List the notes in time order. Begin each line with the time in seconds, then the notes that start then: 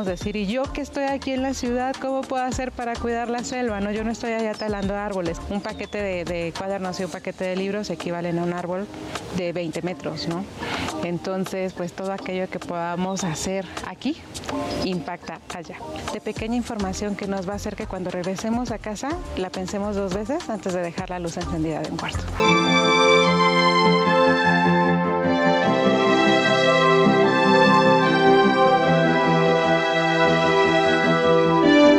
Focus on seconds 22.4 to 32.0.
Already playing: A4 C5
22.44 F2 F3 C4 D6
22.65 F2
22.85 F2
23.05 F2
23.25 F2 C6
23.85 F2
24.06 F2 A5
24.25 F2
24.45 F2
24.65 F2
24.85 F2
25.05 F2
25.25 F2 D5
25.45 F2
25.65 C2 E3 G4 C5 E5
25.85 C2
26.05 C2
26.25 C2
26.46 C2
27.06 C2
27.25 C2 A5
27.45 C2
27.66 C2
27.85 C2
28.05 C2 G5
28.25 C2
28.45 C2
28.65 C2
28.84 E2 E4 B4 E5
29.05 E2
29.25 E2
29.44 E2
29.64 E2
30.24 E2
30.45 E2
30.64 E2
30.84 E2
31.04 E2
31.25 E2
31.44 E2
31.64 E2 D4 D5
31.84 E2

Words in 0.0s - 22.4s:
decir, y yo que estoy aquí en la ciudad, ¿cómo puedo hacer para cuidar la selva? No, yo no estoy allá talando árboles. Un paquete de, de cuadernos y un paquete de libros equivalen a un árbol de 20 metros, ¿no? Entonces, pues todo aquello que podamos hacer aquí impacta allá. De pequeña información que nos va a hacer que cuando regresemos a casa la pensemos dos veces antes de dejar la luz encendida de un cuarto.